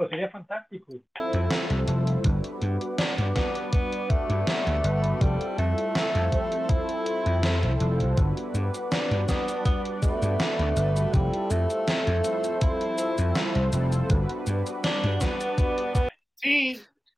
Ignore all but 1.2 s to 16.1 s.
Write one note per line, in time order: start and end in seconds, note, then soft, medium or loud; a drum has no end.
1.20 1.84 F3 medium
1.20 1.87 G3 medium
1.20 1.87 C4 medium
1.20 1.84 E4 loud
1.20 1.88 E4 medium
1.20 1.88 F4 medium
1.20 1.88 A4 medium
1.20 2.22 A4 medium
1.20 1.84 C5 loud
1.20 2.22 E6 medium
1.33 1.46 F2 medium
1.33 closed hi-hat soft
1.51 snare loud
1.51 closed hi-hat medium
1.70 1.83 C2 medium
1.70 closed hi-hat soft
1.87 2.15 F1 loud
1.87 2.20 G3 medium
1.87 2.20 C4 medium
1.87 2.20 E4 medium
1.87 2.21 F4 medium
1.87 2.21 A4 loud
1.87 closed hi-hat medium
2.07 closed hi-hat soft
2.23 2.39 G1 loud
2.23 3.31 G3 medium
2.23 3.31 B3 medium
2.23 3.32 D4 medium
2.23 3.32 F#4 medium
2.23 5.18 B4 medium
2.23 3.32 B4 medium
2.23 5.18 F#5 medium
2.23 5.18 D6 medium
2.23 kick loud
2.23 closed hi-hat medium
2.44 closed hi-hat soft
2.62 2.76 G2 medium
2.62 closed hi-hat soft
2.81 closed hi-hat soft
2.98 3.15 D4 medium
2.98 snare loud
2.98 closed hi-hat medium
3.18 3.31 G2 loud
3.18 closed hi-hat soft
3.35 4.79 G3 medium
3.35 4.80 B3 medium
3.35 3.70 B3 medium
3.35 4.80 D4 medium
3.35 4.80 F#4 medium
3.35 4.81 D5 loud
3.35 kick medium
3.35 snare medium
3.35 closed hi-hat medium
3.55 closed hi-hat soft
3.73 4.11 B3 loud
3.73 kick loud
3.73 closed hi-hat medium
3.92 closed hi-hat soft
4.10 5.22 A3 loud
4.10 kick loud
4.10 closed hi-hat medium
4.30 4.42 G2 medium
4.30 closed hi-hat soft
4.47 snare loud
4.47 closed hi-hat medium
4.67 4.79 D2 medium
4.67 closed hi-hat soft
4.83 5.12 G1 loud
4.83 5.16 G3 medium
4.83 5.17 B3 medium
4.83 5.17 D4 medium
4.83 5.17 F#4 medium
4.83 5.17 B4 loud
4.83 closed hi-hat medium
5.04 closed hi-hat soft
5.20 5.35 F1 loud
5.20 6.27 G3 medium
5.20 5.57 G3 loud
5.20 6.28 C4 medium
5.20 6.28 E4 medium
5.20 6.28 F4 medium
5.20 8.14 A4 medium
5.20 6.29 A4 medium
5.20 8.14 E6 medium
5.20 kick loud
5.20 closed hi-hat medium
5.41 closed hi-hat soft
5.58 5.72 F2 medium
5.58 6.71 A3 loud
5.58 closed hi-hat soft
5.78 closed hi-hat soft
5.95 snare loud
5.95 closed hi-hat medium
6.15 6.28 F2 loud
6.15 closed hi-hat soft
6.31 7.76 F3 medium
6.31 7.75 G3 medium
6.31 7.76 C4 medium
6.31 7.76 E4 medium
6.31 7.77 C5 loud
6.31 kick medium
6.31 closed hi-hat medium
6.52 closed hi-hat soft
6.69 7.80 E4 loud
6.69 kick loud
6.69 closed hi-hat medium
6.89 closed hi-hat soft
7.06 closed hi-hat medium
7.26 7.65 F2 medium
7.26 closed hi-hat soft
7.43 snare loud
7.43 closed hi-hat medium
7.63 7.76 C2 medium
7.63 closed hi-hat soft
7.80 8.02 F1 medium
7.80 8.13 G3 medium
7.80 8.13 C4 medium
7.80 8.13 E4 medium
7.80 8.13 F4 medium
7.80 8.14 A4 loud
7.80 closed hi-hat medium
8.00 8.13 C2 medium
8.00 closed hi-hat soft
8.16 8.32 G1 loud
8.16 9.24 G3 medium
8.16 9.24 B3 medium
8.16 9.24 D4 medium
8.16 9.25 F#4 medium
8.16 11.11 B4 medium
8.16 9.25 B4 medium
8.16 11.11 F#5 medium
8.16 11.11 D6 medium
8.16 kick loud
8.16 closed hi-hat medium
8.16 cabasa soft
8.37 closed hi-hat soft
8.54 8.69 G2 medium
8.54 closed hi-hat soft
8.54 cabasa medium
8.74 closed hi-hat soft
8.74 cabasa soft
8.91 9.30 D4 loud
8.91 snare loud
8.91 closed hi-hat medium
8.91 cabasa soft
9.11 9.24 G2 loud
9.11 closed hi-hat soft
9.27 10.72 G3 medium
9.27 10.72 B3 medium
9.27 9.65 B3 medium
9.27 10.72 D4 medium
9.27 10.73 F#4 medium
9.27 10.73 D5 loud
9.27 kick medium
9.27 snare medium
9.27 closed hi-hat medium
9.27 cabasa medium
9.48 closed hi-hat soft
9.48 cabasa soft
9.65 9.81 B3 medium
9.65 kick loud
9.65 closed hi-hat medium
9.65 cabasa soft
9.85 closed hi-hat soft
10.03 11.15 A3 loud
10.03 kick loud
10.03 closed hi-hat medium
10.03 cabasa medium
10.22 10.35 G2 medium
10.22 closed hi-hat soft
10.22 cabasa soft
10.40 snare loud
10.40 closed hi-hat medium
10.40 cabasa soft
10.59 10.72 D2 medium
10.59 closed hi-hat soft
10.76 11.04 G1 loud
10.76 11.09 G3 medium
10.76 11.09 B3 medium
10.76 11.09 D4 medium
10.76 11.10 F#4 medium
10.76 11.10 B4 loud
10.76 closed hi-hat medium
10.76 cabasa medium
10.96 closed hi-hat soft
10.96 cabasa soft
11.12 11.28 F1 loud
11.12 12.20 G3 medium
11.12 11.52 G3 loud
11.12 12.20 C4 medium
11.12 12.21 E4 medium
11.12 12.21 F4 medium
11.12 14.07 A4 medium
11.12 12.21 A4 medium
11.12 14.07 E6 medium
11.12 kick loud
11.12 closed hi-hat medium
11.12 cabasa soft
11.33 closed hi-hat soft
11.50 11.65 F2 medium
11.50 12.61 A3 loud
11.50 closed hi-hat soft
11.50 cabasa medium
11.70 closed hi-hat soft
11.70 cabasa soft
11.88 snare loud
11.88 closed hi-hat medium
11.88 cabasa soft
12.07 12.20 F2 loud
12.07 closed hi-hat soft
12.23 13.69 F3 medium
12.23 13.68 G3 loud
12.23 13.68 C4 medium
12.23 13.69 E4 medium
12.23 13.69 C5 loud
12.23 closed hi-hat medium
12.23 cabasa medium
12.44 closed hi-hat soft
12.44 cabasa soft
12.61 13.69 E4 loud
12.61 kick loud
12.61 closed hi-hat medium
12.61 cabasa soft
12.81 closed hi-hat soft
12.98 closed hi-hat medium
12.98 cabasa medium
13.18 13.31 F2 medium
13.18 closed hi-hat soft
13.18 cabasa soft
13.35 snare loud
13.35 closed hi-hat medium
13.35 cabasa soft
13.55 13.68 C2 medium
13.55 closed hi-hat soft
13.72 14.00 F1 loud
13.72 14.05 G3 medium
13.72 14.05 C4 medium
13.72 14.06 E4 medium
13.72 14.06 F4 medium
13.72 14.06 A4 loud
13.72 closed hi-hat medium
13.72 cabasa medium
13.92 closed hi-hat soft
13.92 cabasa soft
14.08 14.24 G1 loud
14.08 15.16 G3 medium
14.08 15.16 B3 medium
14.08 15.17 D4 medium
14.08 15.17 F#4 medium
14.08 16.09 B4 medium
14.08 15.18 B4 medium
14.08 16.09 F#5 medium
14.08 16.09 D6 medium
14.08 kick loud
14.08 closed hi-hat medium
14.08 cabasa soft
14.29 closed hi-hat soft
14.47 14.61 G2 medium
14.47 closed hi-hat soft
14.47 cabasa medium
14.67 closed hi-hat soft
14.67 cabasa soft
14.84 15.22 D4 loud
14.84 snare loud
14.84 closed hi-hat medium
14.84 cabasa soft
15.04 15.16 G2 loud
15.04 closed hi-hat soft
15.20 16.09 G3 medium
15.20 16.09 B3 medium
15.20 15.94 B3 loud
15.20 16.09 D4 medium
15.20 16.09 F#4 medium
15.20 16.09 D5 loud
15.20 kick medium
15.20 snare medium
15.20 closed hi-hat medium
15.20 cabasa medium
15.41 closed hi-hat soft
15.41 cabasa soft
15.58 kick loud
15.58 closed hi-hat medium
15.58 cabasa soft
15.78 closed hi-hat soft
15.95 16.09 B3 loud
15.95 kick medium
15.95 closed hi-hat medium
15.95 cabasa medium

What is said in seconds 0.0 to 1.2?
Sería fantástico.